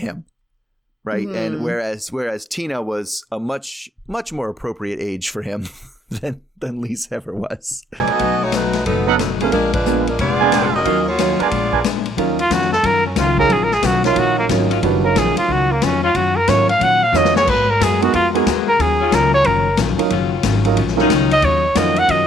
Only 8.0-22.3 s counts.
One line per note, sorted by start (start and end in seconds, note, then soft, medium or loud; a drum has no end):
8.00 8.37 D#4 medium
8.00 8.37 A4 medium
8.00 8.37 B4 medium
8.00 8.09 D5 medium
8.00 8.37 G#5 medium
8.07 8.42 B3 medium
8.07 8.42 F#4 medium
8.07 8.43 A4 medium
8.07 8.43 D#5 medium
8.07 muted upright bass stroke soft
8.07 ride soft
8.19 8.83 B1 medium
8.19 8.42 B2 soft
8.19 8.43 F#3 medium
8.19 8.43 A3 soft
8.19 8.43 D#4 medium
8.19 kick soft
8.19 ride medium
8.43 8.53 A3 medium
8.43 8.53 D#4 medium
8.43 8.53 F#4 medium
8.43 8.54 C#5 medium
8.52 8.76 B2 medium
8.52 8.76 F#3 medium
8.52 8.87 A3 medium
8.52 8.76 A3 medium
8.52 8.84 D#4 medium
8.52 8.77 D#4 medium
8.52 8.87 F#4 medium
8.52 8.87 B4 medium
8.52 snare medium
8.52 hi-hat pedal medium
8.52 ride medium
8.73 snare soft
8.73 ride soft
8.85 9.49 F#1 medium
8.85 9.09 B2 soft
8.85 9.17 F#3 medium
8.85 9.10 F#3 soft
8.85 9.10 A3 medium
8.85 9.17 B3 medium
8.85 9.17 D#4 medium
8.85 9.10 D#4 medium
8.85 9.17 A4 medium
8.85 kick soft
8.85 ride medium
9.06 9.18 F#3 medium
9.06 9.18 B3 medium
9.06 9.18 C#4 medium
9.06 9.15 D#4 loud
9.06 9.18 D#4 medium
9.06 9.15 A4 medium
9.06 9.18 A4 medium
9.06 9.15 B4 medium
9.06 9.15 F#5 loud
9.19 9.42 B2 medium
9.19 9.43 F#3 medium
9.19 9.43 A3 medium
9.19 9.43 D#4 medium
9.19 snare medium
9.19 hi-hat pedal medium
9.19 ride medium
9.40 9.52 F3 medium
9.40 9.52 G#3 medium
9.40 9.52 A3 medium
9.40 9.52 B3 soft
9.40 9.52 C#4 medium
9.40 9.52 D4 soft
9.40 9.52 F4 medium
9.40 9.52 G#4 medium
9.40 9.52 A#4 medium
9.40 ride soft
9.52 10.15 A#1 medium
9.52 9.75 A#2 soft
9.52 9.72 G#3 medium
9.52 9.75 G#3 soft
9.52 9.76 B3 medium
9.52 9.72 D4 medium
9.52 9.76 D4 soft
9.52 9.72 F4 medium
9.52 9.72 A#4 medium
9.52 kick soft
9.52 ride medium
9.73 10.05 G#3 medium
9.73 10.04 D4 medium
9.73 10.04 F4 medium
9.73 10.05 B4 medium
9.73 kick medium
9.73 ride medium
9.85 10.08 A#2 medium
9.85 10.05 G#3 soft
9.85 10.08 G#3 medium
9.85 10.05 B3 soft
9.85 10.08 B3 medium
9.85 10.05 D4 soft
9.85 10.09 D4 medium
9.85 10.05 F4 soft
9.85 10.05 A#4 medium
9.85 hi-hat pedal medium
10.07 10.19 G#3 medium
10.07 10.19 D4 medium
10.07 10.19 F4 medium
10.07 10.19 A#4 medium
10.07 ride soft
10.19 10.82 F1 medium
10.19 10.41 A#2 soft
10.19 10.42 G#3 soft
10.19 10.70 B3 medium
10.19 10.42 B3 medium
10.19 10.43 D4 soft
10.19 10.70 F4 medium
10.19 10.70 G#4 medium
10.19 10.70 D5 loud
10.19 kick soft
10.19 ride medium
10.39 10.51 G#3 medium
10.39 10.51 B3 medium
10.39 10.82 D4 loud
10.39 10.51 D4 medium
10.39 10.52 F4 medium
10.39 10.52 G#4 medium
10.39 10.82 A#4 medium
10.39 10.82 B4 medium
10.39 10.82 G#5 loud
10.52 10.75 A#2 medium
10.52 10.75 G#3 medium
10.52 10.75 B3 medium
10.52 10.75 D4 medium
10.52 snare medium
10.52 hi-hat pedal soft
10.52 ride medium
10.75 11.07 C#4 medium
10.75 11.07 F#4 medium
10.75 11.07 A#4 medium
10.75 11.08 D#5 medium
10.84 11.36 D#2 medium
10.84 11.08 D#3 soft
10.84 11.05 F#3 medium
10.84 11.08 F#3 soft
10.84 11.05 C#4 medium
10.84 11.09 C#4 soft
10.84 10.99 D#4 medium
10.84 11.05 D#4 soft
10.84 11.05 F4 soft
10.84 11.09 F4 soft
10.84 10.99 F#4 medium
10.84 11.05 A#4 medium
10.84 10.99 C#5 medium
10.84 10.99 F5 medium
10.84 kick soft
10.84 ride medium
11.08 11.38 A#3 medium
11.08 11.38 F4 medium
11.08 11.38 F#4 medium
11.08 11.38 C#5 medium
11.18 11.41 D#3 soft
11.18 11.41 F#3 medium
11.18 11.38 F#3 soft
11.18 11.41 C#4 medium
11.18 11.38 C#4 soft
11.18 11.38 D#4 soft
11.18 11.41 F4 medium
11.18 11.39 F4 soft
11.18 11.39 C#5 medium
11.18 snare medium
11.18 hi-hat pedal medium
11.18 ride medium
11.39 11.86 B3 medium
11.39 11.47 D4 medium
11.39 11.86 F4 medium
11.39 11.86 G#4 medium
11.39 11.47 A#4 medium
11.39 11.47 B4 medium
11.39 11.85 D5 medium
11.39 11.47 G#5 medium
11.39 muted upright bass stroke soft
11.39 ride soft
11.51 12.14 A#1 medium
11.51 11.74 A#2 soft
11.51 11.74 G#3 soft
11.51 11.74 B3 soft
11.51 11.75 D4 soft
11.51 kick soft
11.51 ride medium
11.72 11.80 D4 medium
11.72 11.80 A#4 medium
11.72 11.80 B4 medium
11.72 11.80 G#5 medium
11.72 kick soft
11.84 12.07 A#2 medium
11.84 12.07 G#3 medium
11.84 12.07 B3 medium
11.84 12.08 D4 medium
11.84 snare medium
11.84 hi-hat pedal medium
11.84 ride medium
12.05 ride soft
12.17 12.49 D#2 medium
12.17 12.39 D#3 soft
12.17 12.36 F#3 medium
12.17 12.40 F#3 soft
12.17 12.37 C#4 medium
12.17 12.40 C#4 medium
12.17 12.37 D#4 medium
12.17 12.40 F4 medium
12.17 12.37 F4 medium
12.17 12.37 A#4 medium
12.17 kick soft
12.17 ride medium
12.39 12.54 F4 medium
12.39 ride soft
12.50 12.83 F2 medium
12.50 12.73 D#3 medium
12.50 12.73 F#3 medium
12.50 12.73 C#4 medium
12.50 12.74 F4 medium
12.50 12.72 F#4 medium
12.50 kick soft
12.50 snare medium
12.50 hi-hat pedal medium
12.50 ride medium
12.61 snare soft
12.73 12.87 A4 medium
12.73 snare soft
12.83 13.15 F#2 medium
12.83 13.06 D#3 soft
12.83 13.06 F#3 soft
12.83 13.07 C#4 soft
12.83 13.07 F4 soft
12.83 13.06 A#4 medium
12.83 kick soft
12.83 ride medium
13.06 13.20 C#4 soft
13.15 13.48 C#2 medium
13.15 13.39 D#3 medium
13.15 13.67 D#3 medium
13.15 13.39 F#3 medium
13.15 13.67 F#3 medium
13.15 13.39 C#4 medium
13.15 13.67 C#4 medium
13.15 13.67 F4 medium
13.15 13.39 F4 medium
13.15 kick soft
13.15 snare medium
13.15 hi-hat pedal medium
13.15 ride medium
13.38 13.49 F#3 medium
13.38 13.49 C#4 medium
13.38 13.49 D#4 medium
13.38 13.49 F4 medium
13.38 13.49 G#4 medium
13.38 13.54 A#4 loud
13.38 kick soft
13.49 13.82 A#1 medium
13.49 13.72 D#3 soft
13.49 13.72 F#3 soft
13.49 13.72 C#4 medium
13.49 13.73 F4 soft
13.49 13.65 G#4 medium
13.49 kick soft
13.49 ride medium
13.63 13.75 A#4 medium
13.71 13.87 G#4 medium
13.71 snare soft
13.82 14.15 B1 medium
13.82 14.05 D#3 medium
13.82 14.05 F#3 medium
13.82 14.05 C#4 medium
13.82 14.06 F4 medium
13.82 14.05 F#4 medium
13.82 kick soft
13.82 snare medium
13.82 hi-hat pedal medium
13.82 ride medium
14.04 14.47 F#3 medium
14.04 14.47 C#4 medium
14.04 14.47 D#4 medium
14.04 14.20 F4 medium
14.04 14.47 F4 medium
14.04 14.48 A#4 medium
14.04 snare medium
14.04 ride soft
14.15 14.48 A#1 medium
14.15 14.38 D#3 soft
14.15 14.38 F#3 soft
14.15 14.39 C#4 soft
14.15 14.39 F4 medium
14.15 14.38 F#4 medium
14.15 kick soft
14.15 ride medium
14.39 14.45 A#3 medium
14.49 14.81 G#1 medium
14.49 14.71 D#3 medium
14.49 14.72 F#3 medium
14.49 15.00 F#3 medium
14.49 15.00 C#4 medium
14.49 14.72 C#4 medium
14.49 15.00 D#4 medium
14.49 14.72 F4 medium
14.49 15.00 F4 soft
14.49 15.00 A#4 medium
14.49 kick soft
14.49 snare medium
14.49 hi-hat pedal medium
14.49 ride medium
14.69 14.78 D#3 medium
14.69 14.78 F#3 medium
14.69 14.78 C#4 medium
14.69 14.78 F4 medium
14.69 ride soft
14.82 15.15 F#1 medium
14.82 15.04 D#3 soft
14.82 15.05 F#3 medium
14.82 15.02 G3 medium
14.82 15.05 C#4 medium
14.82 15.02 D4 soft
14.82 15.02 E4 soft
14.82 15.06 F4 medium
14.82 15.02 F#4 soft
14.82 15.02 B4 medium
14.82 kick soft
14.82 ride medium
15.04 15.74 F#3 soft
15.04 15.75 C#4 soft
15.04 15.75 D#4 soft
15.04 15.75 F4 soft
15.04 15.19 A#4 medium
15.04 15.75 A#4 soft
15.15 15.35 A#1 medium
15.15 15.38 D#3 medium
15.15 15.38 F#3 medium
15.15 15.38 C#4 medium
15.15 15.38 F4 medium
15.15 15.37 G#4 medium
15.15 kick soft
15.15 snare medium
15.15 hi-hat pedal medium
15.15 ride medium
15.36 15.53 F4 medium
15.36 muted upright bass stroke soft
15.36 ride medium
15.48 15.81 C#2 medium
15.48 15.71 D#3 soft
15.48 15.71 F#3 soft
15.48 15.72 C#4 medium
15.48 15.72 F4 medium
15.48 15.73 F#4 medium
15.48 kick soft
15.72 15.85 A#3 medium
15.82 16.14 F2 medium
15.82 16.04 D#3 medium
15.82 16.05 F#3 medium
15.82 16.05 C#4 medium
15.82 16.03 C#4 medium
15.82 16.05 F4 medium
15.82 kick soft
15.82 snare medium
15.82 hi-hat pedal soft
15.82 ride medium
16.03 16.11 D#3 medium
16.03 16.12 F#3 medium
16.03 16.11 C#4 medium
16.03 16.17 F4 medium
16.03 16.11 F4 medium
16.15 16.47 F#2 medium
16.15 16.37 D#3 soft
16.15 16.38 F#3 soft
16.15 16.38 C#4 soft
16.15 16.39 F4 medium
16.15 16.37 F#4 medium
16.15 kick soft
16.15 ride medium
16.36 16.50 A#4 medium
16.47 16.80 G#2 medium
16.47 16.70 D#3 medium
16.47 16.67 F#3 soft
16.47 16.70 F#3 medium
16.47 16.67 C#4 soft
16.47 16.71 C#4 medium
16.47 16.67 D#4 soft
16.47 16.67 F4 soft
16.47 16.71 F4 medium
16.47 16.67 A#4 medium
16.47 16.69 C#5 medium
16.47 kick soft
16.47 snare medium
16.47 hi-hat pedal medium
16.47 ride medium
16.69 16.84 F5 loud
16.69 ride soft
16.79 17.12 A#2 medium
16.79 17.02 D#3 medium
16.79 17.03 F#3 soft
16.79 17.03 C#4 medium
16.79 17.04 F4 soft
16.79 17.04 F#5 loud
16.79 kick soft
16.79 ride medium
17.03 17.18 F5 medium
17.12 17.45 F2 medium
17.12 17.35 D#3 medium
17.12 17.36 F#3 medium
17.12 17.33 F#3 medium
17.12 17.36 C#4 medium
17.12 17.33 C#4 medium
17.12 17.33 D#4 medium
17.12 17.36 F4 medium
17.12 17.33 F4 medium
17.12 17.34 C#5 medium
17.12 snare soft
17.12 hi-hat pedal medium
17.17 17.36 D#5 medium
17.25 snare medium
17.34 17.43 F#3 medium
17.34 17.43 A#3 medium
17.34 17.43 B3 medium
17.34 17.43 G#4 medium
17.34 17.51 C#5 medium
17.34 snare medium
17.45 17.79 G#2 medium
17.45 17.68 G#3 soft
17.45 17.69 B3 medium
17.45 17.69 F#4 soft
17.45 17.69 A#4 medium
17.45 kick medium
17.45 crash medium
17.49 17.71 B4 medium
17.70 17.85 A#4 medium
17.80 18.12 F#2 medium
17.80 18.02 G#3 medium
17.80 18.02 B3 medium
17.80 18.03 F#4 medium
17.80 18.03 G#4 medium
17.80 18.03 A#4 medium
17.80 kick soft
17.80 snare medium
17.80 hi-hat pedal medium
17.80 ride medium
18.01 18.11 G#3 medium
18.01 18.12 B3 medium
18.01 18.12 D#4 medium
18.01 18.12 F#4 medium
18.01 18.13 F#4 medium
18.01 18.12 A#4 medium
18.01 ride soft
18.13 18.45 F2 medium
18.13 18.35 G#3 soft
18.13 18.35 B3 medium
18.13 18.27 F4 medium
18.13 18.36 F#4 medium
18.13 18.36 A#4 medium
18.13 kick soft
18.13 ride medium
18.34 18.77 F#3 medium
18.34 18.45 G#3 medium
18.34 18.76 A#3 medium
18.34 18.77 B3 medium
18.34 18.45 B3 medium
18.34 18.45 D#4 medium
18.34 18.45 F#4 medium
18.34 18.77 G#4 medium
18.34 18.45 A#4 medium
18.34 ride soft
18.46 18.78 D#2 medium
18.46 18.68 G#3 medium
18.46 18.69 B3 medium
18.46 18.69 F#4 medium
18.46 18.69 A#4 medium
18.46 kick soft
18.46 snare medium
18.46 hi-hat pedal medium
18.46 ride medium
18.68 18.82 A#4 medium
18.79 19.11 D#2 medium
18.79 19.01 D#3 soft
18.79 19.02 F#3 medium
18.79 19.02 C#4 soft
18.79 19.02 F4 medium
18.79 19.16 G#4 medium
18.79 kick soft
18.79 ride medium
19.00 19.42 D#3 medium
19.00 19.43 F#3 medium
19.00 19.43 C#4 medium
19.00 19.43 F4 loud
19.11 19.44 C#2 medium
19.11 19.34 D#3 medium
19.11 19.34 F#3 medium
19.11 19.34 C#4 medium
19.11 19.35 F4 medium
19.11 19.33 A#4 medium
19.11 kick soft
19.11 snare medium
19.11 hi-hat pedal medium
19.11 ride medium
19.34 19.47 C#5 loud
19.44 19.77 F#1 medium
19.44 19.67 D#3 medium
19.44 19.68 F#3 soft
19.44 19.68 C#4 medium
19.44 19.68 F4 soft
19.44 19.78 A#4 medium
19.44 kick soft
19.44 ride medium
19.77 19.97 A#1 medium
19.77 20.00 D#3 medium
19.77 20.01 F#3 medium
19.77 20.01 C#4 medium
19.77 20.02 F4 medium
19.77 kick soft
19.77 snare medium
19.77 hi-hat pedal medium
19.77 ride medium
19.98 20.09 F#3 medium
19.98 20.09 C#4 medium
19.98 20.10 D#4 medium
19.98 20.10 F4 medium
19.98 20.10 A#4 medium
19.98 muted upright bass stroke soft
19.98 ride medium
20.10 20.43 F#1 medium
20.10 20.33 D#3 medium
20.10 20.61 D#3 medium
20.10 20.34 F#3 medium
20.10 20.61 F#3 medium
20.10 20.61 C#4 medium
20.10 20.34 C#4 medium
20.10 20.61 F4 medium
20.10 20.34 F4 medium
20.10 kick soft
20.10 ride medium
20.43 20.76 G#1 medium
20.43 20.66 D#3 medium
20.43 20.66 F#3 medium
20.43 20.66 C#4 medium
20.43 20.66 F4 medium
20.43 kick soft
20.43 snare medium
20.43 hi-hat pedal medium
20.43 ride medium
20.65 20.76 F#3 medium
20.65 20.76 C#4 medium
20.65 20.76 D#4 medium
20.65 20.76 F4 medium
20.65 20.76 A#4 medium
20.65 ride soft
20.76 21.09 A#1 medium
20.76 20.99 D#3 medium
20.76 21.00 F#3 medium
20.76 21.00 C#4 medium
20.76 21.00 F4 medium
20.76 kick soft
20.76 ride medium
20.88 snare soft
20.96 21.41 D#3 loud
20.96 21.08 F#3 medium
20.96 21.08 C#4 medium
20.96 21.41 C#4 medium
20.96 21.08 D#4 medium
20.96 21.41 D#4 loud
20.96 21.08 F4 medium
20.96 21.08 A#4 medium
20.96 snare soft
21.01 21.42 F#3 medium
21.09 21.42 C#2 medium
21.09 21.32 D#3 medium
21.09 21.32 F#3 medium
21.09 21.32 C#4 medium
21.09 21.33 F4 medium
21.09 kick soft
21.09 snare medium
21.09 hi-hat pedal medium
21.09 ride medium
21.31 21.46 D#5 loud
21.31 ride medium
21.42 21.75 D#2 medium
21.42 21.65 D#3 soft
21.42 21.65 F#3 soft
21.42 21.65 C#4 medium
21.42 21.66 F4 soft
21.42 21.79 C#5 medium
21.42 kick soft
21.42 ride medium
21.75 22.07 F2 medium
21.75 21.98 D#3 medium
21.75 21.98 F#3 medium
21.75 22.25 C#4 soft
21.75 21.98 C#4 medium
21.75 22.25 D#4 soft
21.75 22.26 F4 soft
21.75 21.99 F4 medium
21.75 22.25 F#4 soft
21.75 22.26 A#4 medium
21.75 22.00 D#5 medium
21.75 kick soft
21.75 snare medium
21.75 hi-hat pedal medium
21.75 ride medium
21.96 22.12 F#5 loud
21.96 ride soft
22.08 22.26 F#2 medium
22.08 22.26 D#3 soft
22.08 22.26 F#3 soft
22.08 22.26 C#4 soft
22.08 22.26 F4 medium
22.08 22.26 D#5 medium
22.08 kick soft
22.08 ride medium